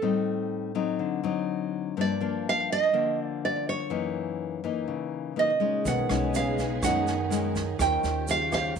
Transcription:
Already playing: A4
0.02 A2 G3 C4 D#4
0.75 F#3 C4 D#4
0.99 D3
1.24 F#3 C4 D#4
1.97 G2 F3 A#3 D4
2.01 D5
2.21 F3 A#3 D4
2.49 F5
2.72 D#5
2.93 D3 F3 A#3
3.23 D5
3.45 D5
3.69 C#5
3.90 F#2 E3 A#3 D#4
4.64 E3 A#3 D#4
4.88 C#3
5.36 A#2 E3 A#3 D#4 D#5
5.60 G#3 C#4 D#4
5.85 B1 B2 D#3 B3 D#4 G#4 F#5, kick, snare, shaker
6.09 B1 G#3 C#4 D#4, cross-stick, snare, shaker
6.34 C#3 F5, snare, shaker
6.58 kick, snare, shaker
6.82 F#2 D#3 F#3 G#3 C#4 D#4 F#5, kick, cross-stick, snare, shaker
7.07 snare, shaker
7.30 G#3 C#4 D#4, snare, shaker
7.55 kick, snare, shaker
7.79 D#2 D#3 C#4 F4 G4 C5 G5, kick, cross-stick, snare, shaker
8.03 D#2, snare, shaker
8.28 C#3 F5, snare, shaker
8.52 C#3 C#4 G4 C5 F5, kick, cross-stick, snare, shaker
8.76 A#1 A#2, kick, snare, shaker

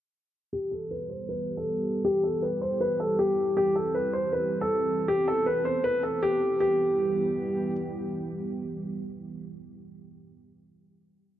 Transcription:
0.53 E3 G3 B3 G4
0.71 A4
0.91 B4
1.10 C5
1.29 B4
1.57 A4
2.05 G4
2.23 A4
2.42 B4
2.62 C5
2.81 B4
3.00 A4
3.19 G4
3.57 C4 G4
3.76 A4
3.95 B4
4.13 C5
4.33 B4
4.61 A4
5.08 B3 G4 A4
5.28 A4
5.46 B4
5.65 C5
5.84 B4
6.03 A4
6.23 G4
6.60 E3 G3 B3 G4

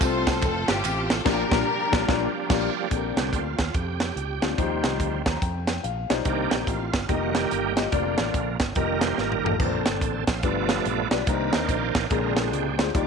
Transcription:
Already playing: A3 C4 F4
0.00 C2 C4 F4 A4 C5, kick, clap, ride, tambourine
0.27 kick, snare, ride, tambourine
0.42 F1 C4 F4 A4, kick, clap, ride, tambourine
0.68 G1 C4 G4, snare, ride, tambourine
0.84 A1, clap, ride, tambourine
1.10 A4, snare, ride, tambourine
1.25 A#1 A#2 F3 G3 A#3 D4 F4 G4 A#4, kick, snare, crash
1.51 A#1 A#2 G3 A#3 D4 F4 A#4, kick, snare
1.92 A#1 G3 A#3 D4 F4, kick, snare
2.08 A#1 G3 A#3 D4 F4, kick, snare
2.49 A#1 G3 A#3 D4 F4, kick, snare, crash
2.90 A#1 A#2 G3 C4 D4 G4 A4, kick, closed hi-hat
2.96 A#4
3.16 C2 D3 G3 C4, snare, closed hi-hat
3.33 D2 F4, kick, closed hi-hat
3.58 D#2, kick, snare, closed hi-hat
3.74 F2 G4, kick, closed hi-hat
4.00 G4, snare, closed hi-hat
4.16 C#2, closed hi-hat
4.42 D2 G3 C4 D4 F4, snare, closed hi-hat
4.57 D#2 D#3 F3 G3 C4 D#4 F4 C5, kick, closed hi-hat
4.63 G3
4.84 C2, snare, closed hi-hat
5.00 D2, kick, closed hi-hat
5.25 D#2 F3 G3 C4 A#5, kick, snare, closed hi-hat
5.42 F2 G5, kick, closed hi-hat
5.67 G5, snare, closed hi-hat
5.83 A#1 F5, closed hi-hat
6.10 B1 G3 D#4 F4 C5 D5, snare, closed hi-hat
6.25 C2 C3 D#3 A#3 D4 D#4 G4 C5, kick, closed hi-hat
6.51 A#1, snare, closed hi-hat
6.67 A1 F4, kick, closed hi-hat
6.93 G1, kick, snare, closed hi-hat
7.08 F1 D#3 G3 A#3 D#4 F4 G4 D#5, kick, closed hi-hat
7.23 F#4
7.35 G4, snare, closed hi-hat
7.51 G1, closed hi-hat
7.76 A#3 F4 G4 D#5, snare, closed hi-hat
7.92 F1 D3 F3 A#3 D4 F4 D5, kick, closed hi-hat
8.18 A1, snare, closed hi-hat
8.34 A#1, kick, closed hi-hat
8.60 G1, kick, snare, closed hi-hat
8.75 F1 D#3 G3 A#3 F4 G4 A#4 D#5, kick, closed hi-hat
9.01 C5, snare, closed hi-hat
9.18 G#1 A#4, snare
9.32 mid tom
9.44 A1 A#3 F4 G4 A4 A#4, floor tom
9.59 A#1 A#2 D3 A#3 C4 D4 A4 B4, kick, splash
9.64 C5
9.86 G1, snare, closed hi-hat
10.01 A1, kick, closed hi-hat
10.27 A#1 C5, kick, snare, closed hi-hat
10.39 F5, closed hi-hat
10.43 G1 G2 F3 G3 A3 B3 D4 F4 B4 D5, kick
10.69 snare, closed hi-hat
10.85 A#1, closed hi-hat
11.11 B1 G3 D4 F4 B4 D5, snare, closed hi-hat
11.26 C2 C3 D#3 A#3 D4 D#4 C5 D5, kick, closed hi-hat
11.53 D#2 C5, snare, closed hi-hat
11.69 A#1, kick, closed hi-hat
11.95 A1, kick, snare, closed hi-hat
12.10 A#1 A#2 D3 G#3 C4 C#4 F4 A#4, kick, closed hi-hat
12.16 D4
12.37 snare, closed hi-hat
12.47 F#4
12.53 C#2 G4, closed hi-hat
12.78 D2 G#3 D4 F4 C5, snare, closed hi-hat
12.94 D#2 D#3 F3 G3 D#4 F4 D5, kick, closed hi-hat

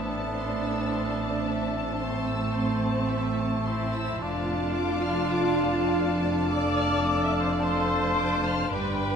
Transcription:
Already playing: A1 A2 A3 B3 C4 D4 C5 D5 E5 A5
0.11 A5
0.37 C6
0.65 E6
0.92 C6
1.19 A5
1.47 E5
1.75 A5
1.99 C4 C5 C6
2.03 A3
2.27 E6
2.53 C6
2.79 A5
3.08 E5
3.38 A5
3.64 C4 E4 E5 C6
3.92 E6
4.20 F1 F2 A3 D4 F4 D5 F5 A5
4.47 A5
4.76 D6
5.03 F6
5.31 D6
5.60 A5
5.89 F5
6.19 A5
6.46 A4 D5 D6
6.78 F6
7.06 D6
7.25 E5
7.32 D5 A5
7.41 C5
7.50 D5
7.58 A4 C5 F5 C6
7.88 A5
8.17 D6
8.44 F6
8.71 G1 G2 G3 D4 G4 B4 D5 G5 B5
9.01 G5

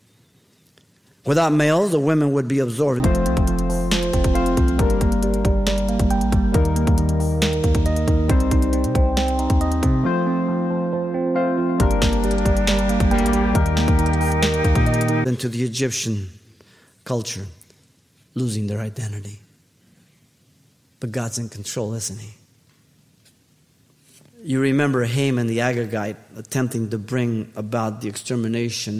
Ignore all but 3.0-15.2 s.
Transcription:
3.02 F1 F3 A3 C4 F4 C5, kick, closed hi-hat
3.15 closed hi-hat
3.26 C2 C4, closed hi-hat
3.37 F1, kick, closed hi-hat
3.47 F3, closed hi-hat
3.59 closed hi-hat
3.70 F3, open hi-hat
3.91 F3, snare, closed hi-hat
4.03 closed hi-hat
4.13 F1 C4, kick, closed hi-hat
4.24 kick, closed hi-hat
4.34 A3 C4 F4 C5 F5, closed hi-hat
4.46 closed hi-hat
4.57 C2 F3, kick, closed hi-hat
4.68 closed hi-hat
4.78 G1 G3 A#3 D4 A#4, kick, closed hi-hat
4.90 closed hi-hat
5.01 G1 A#3, kick, closed hi-hat
5.12 closed hi-hat
5.23 G3, closed hi-hat
5.34 closed hi-hat
5.45 G1 G3, kick, closed hi-hat
5.67 G3, snare, closed hi-hat
5.78 closed hi-hat
5.89 A#3, closed hi-hat
5.99 G1, kick, closed hi-hat
6.10 G5, closed hi-hat
6.21 A1, closed hi-hat
6.32 G1 G3, kick, closed hi-hat
6.52 D#2 D#3 G3 A#3 D#4 A#4, kick, closed hi-hat
6.65 closed hi-hat
6.76 A#3, closed hi-hat
6.87 D#2, kick, closed hi-hat
6.98 D#3, closed hi-hat
7.09 closed hi-hat
7.20 D#3, open hi-hat
7.42 D#3, snare, closed hi-hat
7.53 closed hi-hat
7.63 D#2 A#3, kick, closed hi-hat
7.75 kick, closed hi-hat
7.86 D#5, closed hi-hat
7.96 closed hi-hat
8.08 D#2 D#3, kick, closed hi-hat
8.28 C2 G3 C4 D#4 C5, kick, closed hi-hat
8.40 closed hi-hat
8.51 C2 D#4, kick, closed hi-hat
8.62 closed hi-hat
8.73 C4, closed hi-hat
8.84 C3, closed hi-hat
8.95 C2 C4, kick, closed hi-hat
9.17 C4, snare, closed hi-hat
9.28 closed hi-hat
9.39 D#4, closed hi-hat
9.50 D#2, kick, closed hi-hat
9.61 D#5, closed hi-hat
9.72 closed hi-hat
9.83 C3 C4, kick, closed hi-hat
10.03 F3 A3 C4 F4 C5
10.26 C4
10.48 F3
10.70 F3
10.93 F3
11.14 C4
11.34 A3 C4 F4 C5 F5
11.58 F3
11.78 G1 G3 A#3 D4 G4 A#4 G5, kick, closed hi-hat
11.91 closed hi-hat
12.02 G1 A#3, kick, snare
12.13 closed hi-hat
12.24 G3, closed hi-hat
12.31 closed hi-hat
12.38 closed hi-hat
12.45 G1 G3, kick, closed hi-hat
12.57 closed hi-hat
12.67 G3, snare, closed hi-hat
12.79 closed hi-hat
12.89 A#3, closed hi-hat
13.00 G1, kick, closed hi-hat
13.11 D2 G3 A#3 G5, closed hi-hat
13.19 A1, closed hi-hat
13.26 closed hi-hat
13.33 G3, closed hi-hat
13.53 D#2 D#3 G3 A#3 D#4 A#4, kick, closed hi-hat
13.66 closed hi-hat
13.77 A#3, snare
13.88 D#2, kick, closed hi-hat
13.98 D#3, closed hi-hat
14.06 closed hi-hat
14.13 closed hi-hat
14.21 D#3, open hi-hat
14.32 closed hi-hat
14.43 D#3, snare, closed hi-hat
14.54 closed hi-hat
14.64 D#2 A#3, kick, closed hi-hat
14.75 A#2, kick, closed hi-hat
14.86 D#5, closed hi-hat
14.94 closed hi-hat
15.01 closed hi-hat
15.08 D#3, closed hi-hat

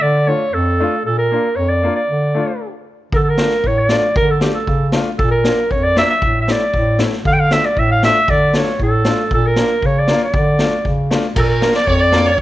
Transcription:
0.01 D3 D5
0.27 A3 D4 F4 C#5
0.52 F2 A4
0.80 A3 D4 F4
1.05 A#2 A4
1.18 A#4
1.31 A#3 D4 F4
1.56 F2 C#5
1.69 D5
1.83 A#3 D4 F4
1.95 D5
2.08 D3
2.35 A3 D4 F4
3.12 D3 A4 A#4, kick
3.23 A4
3.29 A#4
3.37 A3 D4 F4, snare
3.50 snare
3.63 A2 C#5, kick
3.79 D5
3.89 A3 D4 F4, snare
4.15 D3 A#4, kick
4.30 A4
4.41 A3 D4 F4 G4, snare
4.54 A4
4.67 C#3, kick
4.92 A3 D4 F4, snare
5.18 A#2 A4, kick
5.31 A#4
5.44 A#3 D4 F4, snare
5.70 F2 C#5, kick
5.84 D5
5.96 A#3 D4 F4 E5, snare
6.00 D5
6.05 E5
6.09 E5, snare
6.22 A2, kick
6.42 E5
6.48 A3 C#4 E4 D5, snare
6.73 A2, kick
6.99 A3 C#4 E4, snare
7.12 snare
7.25 D3 F5, kick
7.33 G5
7.40 F5
7.51 A3 D4 F4 E5, snare
7.65 D5
7.77 A2 E5, kick
7.92 F5
8.03 A3 D4 F4 E5, snare
8.28 D3 D5, kick
8.53 A3 D4 F4 C#5, snare
8.66 snare
8.79 A2 A4, kick
9.05 A3 D4 F4, snare
9.30 A#2 A4, kick
9.47 A#4
9.56 A#3 D4 F4, snare
9.82 C#3, kick
9.86 C#5
9.99 D5
10.08 A#3 D4 F4, snare
10.24 D5
10.33 D3, kick
10.59 A3 D4 F4, snare
10.85 C#3, kick
11.11 A3 D4 F4, snare
11.35 A#2 A4 A#4, kick, crash
11.43 A#4
11.49 A#4
11.62 A#3 D4 F4, snare
11.74 D5, snare
11.87 F2 C#5, kick
12.00 D5
12.12 A#3 D4 F4, snare
12.25 C#5, snare
12.38 G2, kick

